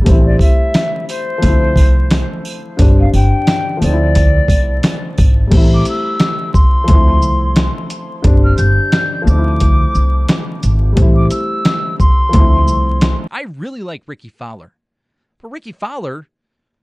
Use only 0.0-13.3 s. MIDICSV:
0, 0, Header, 1, 5, 480
1, 0, Start_track
1, 0, Key_signature, -1, "minor"
1, 0, Tempo, 681818
1, 45, Time_signature, 4, 2, 24, 8
1, 9346, End_track
2, 0, Start_track
2, 0, Title_t, "Flute"
2, 0, Program_c, 0, 73
2, 173, Note_on_c, 0, 74, 84
2, 267, Note_off_c, 0, 74, 0
2, 281, Note_on_c, 0, 76, 93
2, 735, Note_off_c, 0, 76, 0
2, 763, Note_on_c, 0, 72, 100
2, 1599, Note_off_c, 0, 72, 0
2, 2111, Note_on_c, 0, 77, 81
2, 2197, Note_off_c, 0, 77, 0
2, 2211, Note_on_c, 0, 79, 80
2, 2660, Note_off_c, 0, 79, 0
2, 2692, Note_on_c, 0, 74, 91
2, 3524, Note_off_c, 0, 74, 0
2, 4037, Note_on_c, 0, 86, 77
2, 4120, Note_off_c, 0, 86, 0
2, 4145, Note_on_c, 0, 88, 91
2, 4587, Note_off_c, 0, 88, 0
2, 4598, Note_on_c, 0, 84, 91
2, 5437, Note_off_c, 0, 84, 0
2, 5939, Note_on_c, 0, 89, 81
2, 6030, Note_off_c, 0, 89, 0
2, 6035, Note_on_c, 0, 91, 84
2, 6492, Note_off_c, 0, 91, 0
2, 6528, Note_on_c, 0, 86, 101
2, 7362, Note_off_c, 0, 86, 0
2, 7851, Note_on_c, 0, 86, 86
2, 7946, Note_off_c, 0, 86, 0
2, 7958, Note_on_c, 0, 88, 94
2, 8413, Note_off_c, 0, 88, 0
2, 8445, Note_on_c, 0, 84, 102
2, 9280, Note_off_c, 0, 84, 0
2, 9346, End_track
3, 0, Start_track
3, 0, Title_t, "Grand piano"
3, 0, Program_c, 1, 0
3, 0, Control_c, 1, 64, 127
3, 10, Note_on_c, 1, 55, 72
3, 34, Note_on_c, 1, 57, 61
3, 53, Control_c, 1, 64, 0
3, 56, Note_on_c, 1, 60, 67
3, 79, Note_on_c, 1, 64, 77
3, 192, Control_c, 1, 64, 127
3, 968, Note_off_c, 1, 55, 0
3, 972, Note_on_c, 1, 53, 68
3, 980, Note_off_c, 1, 57, 0
3, 991, Note_off_c, 1, 60, 0
3, 995, Note_on_c, 1, 57, 65
3, 1003, Note_off_c, 1, 64, 0
3, 1016, Control_c, 1, 64, 0
3, 1018, Note_on_c, 1, 60, 62
3, 1041, Note_on_c, 1, 64, 74
3, 1123, Control_c, 1, 64, 127
3, 1929, Note_off_c, 1, 53, 0
3, 1941, Note_off_c, 1, 57, 0
3, 1951, Note_on_c, 1, 50, 70
3, 1952, Note_off_c, 1, 60, 0
3, 1962, Note_on_c, 1, 55, 64
3, 1964, Note_off_c, 1, 64, 0
3, 1973, Control_c, 1, 64, 0
3, 1973, Note_on_c, 1, 60, 61
3, 1984, Note_on_c, 1, 62, 83
3, 2080, Control_c, 1, 64, 127
3, 2655, Note_on_c, 1, 53, 69
3, 2677, Note_on_c, 1, 57, 61
3, 2678, Note_off_c, 1, 50, 0
3, 2683, Note_off_c, 1, 55, 0
3, 2688, Note_off_c, 1, 60, 0
3, 2694, Note_off_c, 1, 62, 0
3, 2694, Control_c, 1, 64, 0
3, 2699, Note_on_c, 1, 60, 63
3, 2722, Note_on_c, 1, 63, 60
3, 2758, Note_off_c, 1, 63, 0
3, 2768, Note_on_c, 1, 64, 74
3, 2821, Control_c, 1, 64, 127
3, 3846, Note_off_c, 1, 53, 0
3, 3853, Note_on_c, 1, 55, 70
3, 3857, Note_off_c, 1, 57, 0
3, 3868, Note_off_c, 1, 60, 0
3, 3875, Note_on_c, 1, 57, 63
3, 3894, Control_c, 1, 64, 0
3, 3897, Note_on_c, 1, 60, 66
3, 3904, Note_off_c, 1, 64, 0
3, 3921, Note_on_c, 1, 64, 82
3, 4035, Control_c, 1, 64, 127
3, 4809, Note_off_c, 1, 55, 0
3, 4815, Note_on_c, 1, 53, 67
3, 4821, Note_off_c, 1, 57, 0
3, 4832, Note_off_c, 1, 60, 0
3, 4838, Note_on_c, 1, 57, 69
3, 4844, Note_off_c, 1, 64, 0
3, 4853, Control_c, 1, 64, 0
3, 4860, Note_on_c, 1, 60, 64
3, 4882, Note_on_c, 1, 64, 75
3, 4967, Control_c, 1, 64, 127
3, 5771, Note_off_c, 1, 53, 0
3, 5782, Note_off_c, 1, 57, 0
3, 5789, Note_on_c, 1, 50, 69
3, 5793, Note_off_c, 1, 60, 0
3, 5800, Note_on_c, 1, 55, 67
3, 5805, Note_off_c, 1, 64, 0
3, 5812, Note_on_c, 1, 60, 63
3, 5813, Control_c, 1, 64, 0
3, 5822, Note_on_c, 1, 62, 86
3, 5922, Control_c, 1, 64, 127
3, 6491, Note_on_c, 1, 53, 68
3, 6514, Note_on_c, 1, 57, 65
3, 6517, Note_off_c, 1, 50, 0
3, 6523, Note_off_c, 1, 55, 0
3, 6525, Note_off_c, 1, 60, 0
3, 6534, Note_off_c, 1, 62, 0
3, 6535, Control_c, 1, 64, 0
3, 6536, Note_on_c, 1, 60, 65
3, 6559, Note_on_c, 1, 63, 62
3, 6596, Note_off_c, 1, 63, 0
3, 6604, Note_on_c, 1, 64, 74
3, 6639, Control_c, 1, 64, 127
3, 7683, Note_off_c, 1, 53, 0
3, 7690, Note_on_c, 1, 55, 73
3, 7695, Note_off_c, 1, 57, 0
3, 7706, Note_off_c, 1, 60, 0
3, 7713, Note_on_c, 1, 57, 62
3, 7735, Control_c, 1, 64, 0
3, 7735, Note_on_c, 1, 60, 68
3, 7741, Note_off_c, 1, 64, 0
3, 7758, Note_on_c, 1, 64, 77
3, 7869, Control_c, 1, 64, 127
3, 8648, Note_off_c, 1, 55, 0
3, 8654, Note_on_c, 1, 53, 72
3, 8659, Note_off_c, 1, 57, 0
3, 8671, Note_off_c, 1, 60, 0
3, 8677, Note_on_c, 1, 57, 66
3, 8683, Note_off_c, 1, 64, 0
3, 8694, Control_c, 1, 64, 0
3, 8700, Note_on_c, 1, 60, 65
3, 8722, Note_on_c, 1, 64, 78
3, 8821, Control_c, 1, 64, 127
3, 9346, Note_off_c, 1, 53, 0
3, 9346, Note_off_c, 1, 57, 0
3, 9346, Note_off_c, 1, 60, 0
3, 9346, Note_off_c, 1, 64, 0
3, 9346, End_track
4, 0, Start_track
4, 0, Title_t, "Upright bass"
4, 0, Program_c, 2, 32
4, 46, Note_on_c, 2, 33, 107
4, 243, Note_off_c, 2, 33, 0
4, 1010, Note_on_c, 2, 38, 101
4, 1239, Note_off_c, 2, 38, 0
4, 1239, Note_on_c, 2, 36, 103
4, 1557, Note_off_c, 2, 36, 0
4, 1967, Note_on_c, 2, 31, 107
4, 2164, Note_off_c, 2, 31, 0
4, 2208, Note_on_c, 2, 31, 94
4, 2324, Note_off_c, 2, 31, 0
4, 2688, Note_on_c, 2, 38, 100
4, 3082, Note_off_c, 2, 38, 0
4, 3158, Note_on_c, 2, 36, 87
4, 3358, Note_off_c, 2, 36, 0
4, 3651, Note_on_c, 2, 32, 85
4, 3846, Note_off_c, 2, 32, 0
4, 3885, Note_on_c, 2, 33, 114
4, 4083, Note_off_c, 2, 33, 0
4, 4849, Note_on_c, 2, 38, 104
4, 5085, Note_off_c, 2, 38, 0
4, 5085, Note_on_c, 2, 36, 106
4, 5401, Note_off_c, 2, 36, 0
4, 5805, Note_on_c, 2, 31, 109
4, 6003, Note_off_c, 2, 31, 0
4, 6046, Note_on_c, 2, 31, 97
4, 6163, Note_off_c, 2, 31, 0
4, 6526, Note_on_c, 2, 38, 102
4, 6921, Note_off_c, 2, 38, 0
4, 7007, Note_on_c, 2, 36, 88
4, 7204, Note_off_c, 2, 36, 0
4, 7486, Note_on_c, 2, 32, 90
4, 7684, Note_off_c, 2, 32, 0
4, 7725, Note_on_c, 2, 33, 113
4, 7922, Note_off_c, 2, 33, 0
4, 8688, Note_on_c, 2, 38, 102
4, 8927, Note_off_c, 2, 38, 0
4, 8927, Note_on_c, 2, 36, 102
4, 9242, Note_off_c, 2, 36, 0
4, 9346, End_track
5, 0, Start_track
5, 0, Title_t, "Drums"
5, 43, Note_on_c, 9, 42, 92
5, 43, Note_on_c, 9, 83, 44
5, 45, Note_on_c, 9, 36, 126
5, 114, Note_off_c, 9, 42, 0
5, 114, Note_off_c, 9, 83, 0
5, 115, Note_off_c, 9, 36, 0
5, 277, Note_on_c, 9, 36, 95
5, 286, Note_on_c, 9, 83, 67
5, 347, Note_off_c, 9, 36, 0
5, 356, Note_off_c, 9, 83, 0
5, 523, Note_on_c, 9, 42, 75
5, 525, Note_on_c, 9, 83, 49
5, 526, Note_on_c, 9, 38, 115
5, 531, Note_on_c, 9, 40, 95
5, 593, Note_off_c, 9, 42, 0
5, 596, Note_off_c, 9, 83, 0
5, 597, Note_off_c, 9, 38, 0
5, 601, Note_off_c, 9, 40, 0
5, 766, Note_on_c, 9, 83, 77
5, 772, Note_on_c, 9, 42, 48
5, 836, Note_off_c, 9, 83, 0
5, 842, Note_off_c, 9, 42, 0
5, 1003, Note_on_c, 9, 42, 91
5, 1003, Note_on_c, 9, 83, 56
5, 1009, Note_on_c, 9, 36, 86
5, 1074, Note_off_c, 9, 42, 0
5, 1074, Note_off_c, 9, 83, 0
5, 1079, Note_off_c, 9, 36, 0
5, 1237, Note_on_c, 9, 36, 83
5, 1246, Note_on_c, 9, 83, 81
5, 1308, Note_off_c, 9, 36, 0
5, 1317, Note_off_c, 9, 83, 0
5, 1482, Note_on_c, 9, 42, 85
5, 1484, Note_on_c, 9, 83, 52
5, 1487, Note_on_c, 9, 38, 123
5, 1492, Note_on_c, 9, 40, 93
5, 1553, Note_off_c, 9, 42, 0
5, 1555, Note_off_c, 9, 83, 0
5, 1557, Note_off_c, 9, 38, 0
5, 1562, Note_off_c, 9, 40, 0
5, 1724, Note_on_c, 9, 83, 73
5, 1795, Note_off_c, 9, 83, 0
5, 1963, Note_on_c, 9, 42, 94
5, 1965, Note_on_c, 9, 36, 126
5, 1965, Note_on_c, 9, 83, 47
5, 2034, Note_off_c, 9, 42, 0
5, 2035, Note_off_c, 9, 83, 0
5, 2036, Note_off_c, 9, 36, 0
5, 2207, Note_on_c, 9, 83, 69
5, 2277, Note_off_c, 9, 83, 0
5, 2443, Note_on_c, 9, 42, 73
5, 2445, Note_on_c, 9, 83, 48
5, 2446, Note_on_c, 9, 38, 118
5, 2451, Note_on_c, 9, 40, 94
5, 2513, Note_off_c, 9, 42, 0
5, 2516, Note_off_c, 9, 83, 0
5, 2517, Note_off_c, 9, 38, 0
5, 2521, Note_off_c, 9, 40, 0
5, 2686, Note_on_c, 9, 83, 73
5, 2692, Note_on_c, 9, 42, 48
5, 2757, Note_off_c, 9, 83, 0
5, 2762, Note_off_c, 9, 42, 0
5, 2923, Note_on_c, 9, 83, 55
5, 2924, Note_on_c, 9, 42, 93
5, 2928, Note_on_c, 9, 36, 88
5, 2993, Note_off_c, 9, 83, 0
5, 2994, Note_off_c, 9, 42, 0
5, 2999, Note_off_c, 9, 36, 0
5, 3157, Note_on_c, 9, 36, 87
5, 3165, Note_on_c, 9, 42, 52
5, 3167, Note_on_c, 9, 83, 78
5, 3227, Note_off_c, 9, 36, 0
5, 3235, Note_off_c, 9, 42, 0
5, 3237, Note_off_c, 9, 83, 0
5, 3402, Note_on_c, 9, 42, 82
5, 3404, Note_on_c, 9, 83, 54
5, 3406, Note_on_c, 9, 38, 122
5, 3411, Note_on_c, 9, 40, 95
5, 3472, Note_off_c, 9, 42, 0
5, 3474, Note_off_c, 9, 83, 0
5, 3477, Note_off_c, 9, 38, 0
5, 3482, Note_off_c, 9, 40, 0
5, 3644, Note_on_c, 9, 83, 74
5, 3650, Note_on_c, 9, 36, 92
5, 3714, Note_off_c, 9, 83, 0
5, 3720, Note_off_c, 9, 36, 0
5, 3882, Note_on_c, 9, 42, 95
5, 3884, Note_on_c, 9, 36, 123
5, 3885, Note_on_c, 9, 49, 103
5, 3953, Note_off_c, 9, 42, 0
5, 3955, Note_off_c, 9, 36, 0
5, 3955, Note_off_c, 9, 49, 0
5, 4121, Note_on_c, 9, 42, 59
5, 4121, Note_on_c, 9, 82, 60
5, 4191, Note_off_c, 9, 42, 0
5, 4191, Note_off_c, 9, 82, 0
5, 4362, Note_on_c, 9, 42, 76
5, 4365, Note_on_c, 9, 38, 119
5, 4370, Note_on_c, 9, 40, 95
5, 4433, Note_off_c, 9, 42, 0
5, 4436, Note_off_c, 9, 38, 0
5, 4440, Note_off_c, 9, 40, 0
5, 4606, Note_on_c, 9, 36, 105
5, 4610, Note_on_c, 9, 82, 50
5, 4677, Note_off_c, 9, 36, 0
5, 4681, Note_off_c, 9, 82, 0
5, 4842, Note_on_c, 9, 42, 93
5, 4847, Note_on_c, 9, 36, 92
5, 4912, Note_off_c, 9, 42, 0
5, 4918, Note_off_c, 9, 36, 0
5, 5084, Note_on_c, 9, 82, 53
5, 5154, Note_off_c, 9, 82, 0
5, 5321, Note_on_c, 9, 42, 85
5, 5326, Note_on_c, 9, 38, 120
5, 5330, Note_on_c, 9, 40, 99
5, 5391, Note_off_c, 9, 42, 0
5, 5396, Note_off_c, 9, 38, 0
5, 5401, Note_off_c, 9, 40, 0
5, 5563, Note_on_c, 9, 42, 59
5, 5563, Note_on_c, 9, 82, 58
5, 5633, Note_off_c, 9, 42, 0
5, 5633, Note_off_c, 9, 82, 0
5, 5802, Note_on_c, 9, 42, 95
5, 5804, Note_on_c, 9, 36, 123
5, 5873, Note_off_c, 9, 42, 0
5, 5875, Note_off_c, 9, 36, 0
5, 6039, Note_on_c, 9, 42, 59
5, 6039, Note_on_c, 9, 82, 61
5, 6110, Note_off_c, 9, 42, 0
5, 6110, Note_off_c, 9, 82, 0
5, 6281, Note_on_c, 9, 42, 76
5, 6284, Note_on_c, 9, 38, 114
5, 6289, Note_on_c, 9, 40, 96
5, 6351, Note_off_c, 9, 42, 0
5, 6355, Note_off_c, 9, 38, 0
5, 6359, Note_off_c, 9, 40, 0
5, 6529, Note_on_c, 9, 82, 49
5, 6600, Note_off_c, 9, 82, 0
5, 6761, Note_on_c, 9, 42, 94
5, 6767, Note_on_c, 9, 36, 92
5, 6832, Note_off_c, 9, 42, 0
5, 6837, Note_off_c, 9, 36, 0
5, 7004, Note_on_c, 9, 82, 52
5, 7075, Note_off_c, 9, 82, 0
5, 7241, Note_on_c, 9, 42, 86
5, 7246, Note_on_c, 9, 38, 125
5, 7250, Note_on_c, 9, 40, 99
5, 7311, Note_off_c, 9, 42, 0
5, 7316, Note_off_c, 9, 38, 0
5, 7321, Note_off_c, 9, 40, 0
5, 7483, Note_on_c, 9, 42, 58
5, 7483, Note_on_c, 9, 82, 58
5, 7553, Note_off_c, 9, 42, 0
5, 7553, Note_off_c, 9, 82, 0
5, 7721, Note_on_c, 9, 42, 98
5, 7724, Note_on_c, 9, 36, 124
5, 7792, Note_off_c, 9, 42, 0
5, 7794, Note_off_c, 9, 36, 0
5, 7959, Note_on_c, 9, 42, 61
5, 7959, Note_on_c, 9, 82, 58
5, 8029, Note_off_c, 9, 42, 0
5, 8029, Note_off_c, 9, 82, 0
5, 8201, Note_on_c, 9, 42, 78
5, 8205, Note_on_c, 9, 38, 119
5, 8209, Note_on_c, 9, 40, 97
5, 8272, Note_off_c, 9, 42, 0
5, 8275, Note_off_c, 9, 38, 0
5, 8280, Note_off_c, 9, 40, 0
5, 8446, Note_on_c, 9, 36, 99
5, 8449, Note_on_c, 9, 82, 50
5, 8517, Note_off_c, 9, 36, 0
5, 8520, Note_off_c, 9, 82, 0
5, 8682, Note_on_c, 9, 42, 91
5, 8687, Note_on_c, 9, 36, 90
5, 8752, Note_off_c, 9, 42, 0
5, 8758, Note_off_c, 9, 36, 0
5, 8924, Note_on_c, 9, 82, 55
5, 8995, Note_off_c, 9, 82, 0
5, 9161, Note_on_c, 9, 42, 84
5, 9166, Note_on_c, 9, 38, 118
5, 9171, Note_on_c, 9, 40, 95
5, 9232, Note_off_c, 9, 42, 0
5, 9236, Note_off_c, 9, 38, 0
5, 9241, Note_off_c, 9, 40, 0
5, 9346, End_track
0, 0, End_of_file